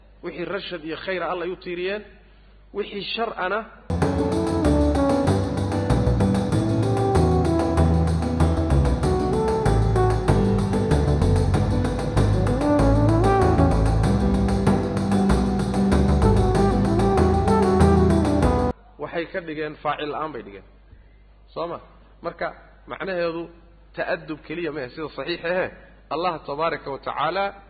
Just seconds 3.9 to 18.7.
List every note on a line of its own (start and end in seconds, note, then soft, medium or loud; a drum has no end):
3.90 4.03 F2 loud
4.02 4.55 F#2 medium
4.02 4.62 F#3 medium
4.02 4.34 C#4 medium
4.02 4.13 C#4 medium
4.02 4.13 D4 medium
4.02 4.13 A4 medium
4.02 pandeiro medium
4.18 4.60 C#4 medium
4.18 4.60 D4 medium
4.18 4.60 A4 medium
4.18 pandeiro soft
4.32 4.66 E4 medium
4.32 pandeiro medium
4.47 pandeiro medium
4.64 5.18 D2 medium
4.64 5.09 F#3 medium
4.64 4.94 C#4 medium
4.64 4.94 D4 medium
4.64 4.94 A4 medium
4.64 pandeiro medium
4.81 pandeiro soft
4.95 5.25 C#4 medium
4.95 pandeiro medium
5.09 5.68 E3 medium
5.09 5.68 B3 medium
5.09 5.68 D4 medium
5.09 pandeiro medium
5.27 5.80 G2 loud
5.27 5.87 G2 medium
5.27 pandeiro medium
5.44 pandeiro soft
5.57 pandeiro medium
5.72 6.15 E3 medium
5.72 6.15 B3 medium
5.72 6.15 D4 medium
5.72 pandeiro medium
5.90 6.03 B1 medium
5.90 6.49 G2 medium
5.90 pandeiro medium
6.06 6.19 B1 loud
6.06 pandeiro soft
6.20 6.54 G2 loud
6.20 6.49 E3 medium
6.20 6.50 B3 medium
6.20 6.50 D4 medium
6.20 pandeiro medium
6.34 pandeiro medium
6.52 7.12 A2 medium
6.52 7.06 A2 medium
6.52 6.62 E3 medium
6.52 6.62 B3 medium
6.52 6.62 C#4 medium
6.52 6.85 E4 medium
6.52 pandeiro medium
6.69 7.10 E3 medium
6.69 7.11 B3 medium
6.69 7.11 C#4 medium
6.69 pandeiro soft
6.83 7.18 G4 medium
6.83 pandeiro medium
6.97 pandeiro medium
7.15 7.68 E2 loud
7.15 7.59 E3 medium
7.15 7.45 B3 soft
7.15 7.45 C#4 medium
7.15 7.48 F#4 loud
7.15 pandeiro medium
7.31 pandeiro soft
7.45 7.78 E4 loud
7.45 pandeiro medium
7.59 7.72 E3 medium
7.59 7.72 B3 medium
7.59 7.72 C#4 medium
7.59 pandeiro medium
7.77 8.31 E2 loud
7.77 8.37 A2 medium
7.77 8.07 E3 medium
7.77 8.07 B3 medium
7.77 8.08 C#4 medium
7.77 pandeiro medium
7.94 pandeiro soft
8.07 pandeiro medium
8.22 8.39 E3 medium
8.22 8.66 B3 medium
8.22 8.66 C#4 medium
8.22 pandeiro medium
8.40 8.54 E2 medium
8.40 8.70 E3 medium
8.40 pandeiro medium
8.57 8.70 E2 medium
8.57 pandeiro soft
8.70 8.85 C#2 loud
8.70 8.91 E3 medium
8.70 8.92 B3 medium
8.70 8.92 C#4 medium
8.70 pandeiro medium
8.85 9.03 B1 medium
8.85 pandeiro medium
9.03 9.57 B1 loud
9.03 9.63 B2 medium
9.03 9.13 F#3 medium
9.03 9.13 A3 medium
9.03 9.13 D4 medium
9.03 9.35 F#4 medium
9.03 pandeiro medium
9.19 9.61 F#3 medium
9.19 9.61 A3 medium
9.19 9.61 D4 medium
9.19 pandeiro soft
9.33 9.68 A4 medium
9.33 pandeiro soft
9.48 pandeiro medium
9.66 10.19 A1 loud
9.66 10.25 F#2 medium
9.66 10.06 A3 soft
9.66 10.07 D4 medium
9.66 9.95 G4 medium
9.66 pandeiro medium
9.82 pandeiro soft
9.96 10.15 F#4 medium
9.96 pandeiro medium
10.10 pandeiro medium
10.28 10.82 G1 loud
10.28 10.88 G3 medium
10.28 10.58 B3 medium
10.28 10.58 D4 medium
10.28 10.58 A4 medium
10.28 pandeiro medium
10.44 pandeiro soft
10.58 pandeiro medium
10.73 11.16 B3 medium
10.73 11.16 D4 medium
10.73 11.16 A4 medium
10.73 pandeiro medium
10.91 11.04 D2 medium
10.91 11.50 D3 medium
10.91 pandeiro medium
11.07 11.20 D2 loud
11.07 pandeiro soft
11.21 11.55 F#1 loud
11.21 11.42 B3 medium
11.21 11.42 D4 medium
11.21 11.42 A4 medium
11.21 pandeiro medium
11.36 pandeiro medium
11.53 12.07 G#1 loud
11.53 12.13 G#2 medium
11.53 11.65 E3 medium
11.53 11.65 B3 medium
11.53 11.65 D4 medium
11.53 pandeiro medium
11.70 12.12 E3 medium
11.70 12.12 B3 medium
11.70 12.12 D4 medium
11.70 pandeiro soft
11.84 pandeiro medium
11.99 pandeiro medium
12.16 12.69 G#1 medium
12.16 12.76 G#2 medium
12.16 12.74 E3 medium
12.16 12.74 B3 medium
12.16 12.74 D4 medium
12.16 pandeiro medium
12.33 12.48 F#3 medium
12.33 pandeiro soft
12.46 12.63 B3 loud
12.46 pandeiro medium
12.61 12.81 D4 loud
12.61 pandeiro medium
12.79 13.32 A1 loud
12.79 13.39 A2 medium
12.79 13.09 E3 medium
12.79 13.09 A3 medium
12.79 12.96 C#4 medium
12.79 13.09 C#4 medium
12.79 pandeiro medium
12.95 13.10 D4 medium
12.95 pandeiro soft
13.08 13.25 E4 loud
13.08 pandeiro medium
13.23 13.41 E3 medium
13.23 13.67 A3 medium
13.23 13.67 C#4 medium
13.23 13.43 G4 loud
13.23 pandeiro medium
13.41 13.55 E2 medium
13.41 13.71 E3 medium
13.41 13.57 F#4 loud
13.41 pandeiro medium
13.58 13.71 E2 loud
13.58 13.67 C#4 medium
13.58 pandeiro soft
13.71 14.06 A1 loud
13.71 14.01 E3 medium
13.71 14.02 A3 medium
13.71 14.02 C#4 medium
13.71 pandeiro medium
13.86 pandeiro medium
14.03 14.57 C2 loud
14.03 14.64 C3 medium
14.03 14.15 G3 medium
14.03 14.15 B3 medium
14.03 14.15 E4 medium
14.03 pandeiro medium
14.20 14.62 G3 medium
14.20 14.62 B3 medium
14.20 14.62 E4 medium
14.20 pandeiro soft
14.34 pandeiro soft
14.48 pandeiro medium
14.67 15.26 G2 medium
14.67 15.20 G2 loud
14.67 15.09 G3 medium
14.67 15.09 B3 medium
14.67 15.09 E4 medium
14.67 pandeiro medium
14.83 pandeiro soft
14.97 pandeiro medium
15.11 15.70 G3 medium
15.11 15.70 D4 medium
15.11 15.71 F#4 medium
15.11 pandeiro medium
15.29 15.83 B1 loud
15.29 15.89 B2 medium
15.29 pandeiro medium
15.46 pandeiro soft
15.59 pandeiro medium
15.74 16.17 G3 medium
15.74 16.17 D4 medium
15.74 16.17 F#4 medium
15.74 pandeiro medium
15.92 16.05 D2 loud
15.92 16.51 B2 medium
15.92 pandeiro medium
16.08 16.22 D2 loud
16.08 pandeiro soft
16.22 16.56 G#1 loud
16.22 16.43 G3 medium
16.22 16.43 D4 medium
16.22 16.43 F#4 medium
16.22 16.38 A4 loud
16.22 pandeiro medium
16.36 16.57 F#4 medium
16.36 pandeiro medium
16.54 17.08 A1 loud
16.54 17.14 A2 medium
16.54 16.65 G3 medium
16.54 16.66 C#4 medium
16.54 16.66 E4 medium
16.54 16.74 G4 loud
16.54 pandeiro medium
16.71 17.13 G3 medium
16.71 16.87 B3 medium
16.71 17.13 C#4 medium
16.71 17.13 E4 medium
16.71 pandeiro soft
16.85 17.02 E4 medium
16.85 pandeiro medium
16.99 17.19 G4 loud
16.99 pandeiro medium
17.17 17.70 E2 loud
17.17 17.77 E3 medium
17.17 17.36 G3 medium
17.17 17.36 C#4 medium
17.17 17.36 E4 medium
17.17 17.35 F#4 medium
17.17 pandeiro medium
17.33 17.49 G4 medium
17.33 pandeiro soft
17.47 17.74 G3 medium
17.47 17.74 C#4 medium
17.47 17.75 E4 medium
17.47 17.64 A4 loud
17.47 pandeiro medium
17.62 17.82 F#4 loud
17.62 pandeiro medium
17.80 18.33 E2 loud
17.80 18.39 A2 medium
17.80 18.22 G3 medium
17.80 18.22 C#4 medium
17.80 18.22 E4 medium
17.80 17.98 G4 loud
17.80 pandeiro medium
17.97 18.11 F#4 loud
17.97 pandeiro soft
18.10 18.26 E4 medium
18.10 pandeiro medium
18.24 18.68 G3 medium
18.24 18.68 C#4 medium
18.24 18.41 D4 medium
18.24 18.68 E4 medium
18.24 pandeiro medium
18.42 18.71 B1 medium
18.42 18.71 E3 medium
18.42 18.71 B3 loud
18.42 pandeiro medium
18.59 pandeiro soft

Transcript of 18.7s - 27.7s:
waxay ka dhigeen faacil la'aan bay dhigeen. Soo ma? Marka macnaheedu ta'adub keliya mahe sida saxiix ahe allah tabaaraka wa tacaala